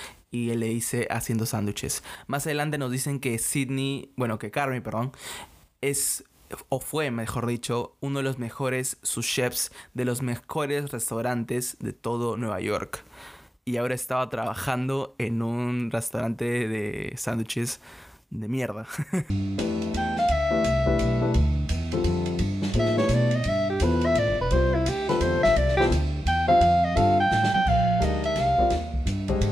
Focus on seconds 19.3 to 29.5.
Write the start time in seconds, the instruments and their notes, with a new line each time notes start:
Already playing: upright bass G2
19.58 upright bass F2, grand piano E3 A3 D4 G4 B4, hi-hat pedal, ride
19.82 ride
19.94 upright bass E2, soprano saxophone G5, ride
20.16 soprano saxophone F5, snare
20.28 upright bass D2, soprano saxophone E5, ride
20.50 grand piano E3 A3 D4 G4 B4
20.64 upright bass C2, hi-hat pedal, ride
20.86 grand piano E3 A3 D4 G4 B4, kick
20.99 upright bass B1, hi-hat pedal, ride
21.21 grand piano E3 A3 D4 G4 B4
21.34 upright bass D2, ride
21.69 upright bass E2, hi-hat pedal, ride
21.92 grand piano D3 G3 C4 F4 A4, ride
22.04 upright bass F2, ride
22.26 ride
22.39 upright bass G2, ride
22.62 snare
22.74 upright bass A2, grand piano F3 A#3 D#4 G#4 C5, ride
22.79 soprano saxophone E5
22.85 snare
22.97 grand piano E3 A3 D4 G4 B4, soprano saxophone C#5, snare
23.09 upright bass B2, hi-hat pedal, ride
23.14 soprano saxophone D5
23.31 ride
23.35 soprano saxophone D#5
23.44 upright bass G2, ride
23.49 soprano saxophone E5
23.70 soprano saxophone G4
23.80 upright bass E2, grand piano B2 E4 F4 A4 C5, hi-hat pedal, ride
23.84 soprano saxophone B4
24.01 ride
24.06 soprano saxophone E5
24.15 upright bass A1, soprano saxophone D5, ride
24.27 upright bass G1
24.40 upright bass E1, soprano saxophone B4
24.51 upright bass C2, grand piano G3 C4 F4 B4 D5, soprano saxophone C5, ride
24.74 soprano saxophone E4
24.86 upright bass D2, soprano saxophone G4, hi-hat pedal, ride
25.08 grand piano D3 G3 C4 F4 A4, soprano saxophone B4, snare, ride
25.21 upright bass E2, soprano saxophone C5, hi-hat pedal, ride
25.33 upright bass C2
25.43 upright bass A1, soprano saxophone E5, snare
25.56 upright bass C2, soprano saxophone D5, ride
25.68 snare
25.77 grand piano F3 B3 E4 A4 C5, soprano saxophone G4, snare
25.90 upright bass D2, hi-hat pedal, ride
26.25 upright bass E2, soprano saxophone G5, ride
26.48 grand piano D3 G3 C4 F4 C5, soprano saxophone F5
26.60 upright bass F2, ride
26.84 soprano saxophone D#5
26.95 upright bass G2, grand piano D3 G3 C4 F4 A4, soprano saxophone F5, ride
27.20 soprano saxophone G5
27.31 upright bass A2, snare, hi-hat pedal
27.43 snare
27.53 soprano saxophone G5, muted upright bass stroke, mid tom
27.66 upright bass A#1, soprano saxophone F5, kick, crash
27.99 upright bass D2, grand piano G#3 D4 D#4 G4 A#4, hi-hat pedal, ride
28.04 soprano saxophone D#5
28.24 soprano saxophone E5, ride
28.36 upright bass C2, snare, ride
28.40 soprano saxophone F5
28.58 grand piano G3 C4 F4 A#4 D5, muted upright bass stroke, kick
28.70 upright bass D#2, snare, ride
28.94 kick
29.06 upright bass G2, hi-hat pedal, ride
29.28 grand piano D3 G#3 G4 C5 D#5, kick, ride
29.41 upright bass G#2, ride